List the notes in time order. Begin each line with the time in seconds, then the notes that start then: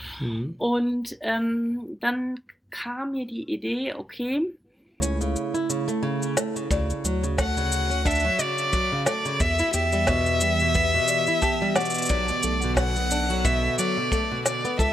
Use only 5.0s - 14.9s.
Already playing: C#2 C#3 A3 E4
5.02 C#4, cabasa
5.21 C#3, cabasa
5.36 cabasa
5.54 E4, cabasa
5.70 C#3, cabasa
5.88 A3, cabasa
6.03 C#3
6.22 cabasa
6.37 A3, snare, cabasa
6.56 C#3, cabasa
6.71 D2 C#3 F#4 D5, kick, cabasa
6.90 cabasa
7.05 D2 F#3, cabasa
7.23 C#3, cabasa
7.38 A3 F#5, kick, snare, cabasa
7.57 C#3, cabasa
7.72 cabasa
7.90 C#4, cabasa
8.05 D4 E5, kick, cabasa
8.11 cabasa
8.15 cabasa
8.20 cabasa
8.25 F#3
8.39 C#3 D5, cabasa
8.58 cabasa
8.73 F#3, kick, cabasa
8.92 C#3
9.06 A3 D5, snare, cabasa
9.25 C#3, cabasa
9.40 E2 E3 B3 G4 E5, kick, cabasa
9.59 E4, cabasa
9.73 E2 G4 E5, cabasa
9.92 G3, cabasa
10.07 B2, kick, snare, cabasa
10.26 cabasa
10.41 G3, cabasa
10.60 B2, cabasa
10.74 B3, kick, cabasa
10.94 B2
11.08 D5, cabasa
11.27 E4, cabasa
11.42 G4 A5, kick, cabasa
11.62 G3
11.76 B2 D5 F#5, snare, cabasa
11.81 cabasa
11.85 cabasa
11.90 cabasa
11.94 cabasa
11.98 cabasa
12.02 cabasa
12.05 cabasa
12.09 B1 D3 F#3 A4 D5, kick, cabasa
12.28 B2, cabasa
12.43 B1 A3, cabasa
12.62 B2, cabasa
12.77 F#5, kick, snare, cabasa
12.96 B3, cabasa
13.11 D4, cabasa
13.30 F#3, cabasa
13.45 B2 E5, kick, cabasa
13.78 F#3 D5, cabasa
13.97 B2
14.12 A3, kick, cabasa
14.31 B2
14.46 D5, snare, cabasa
14.65 B3, cabasa
14.79 C#2 C#3 A3 E4 A4 E5, kick, cabasa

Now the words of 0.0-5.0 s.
mhm. und ähm, dann kam mir die Idee, okay,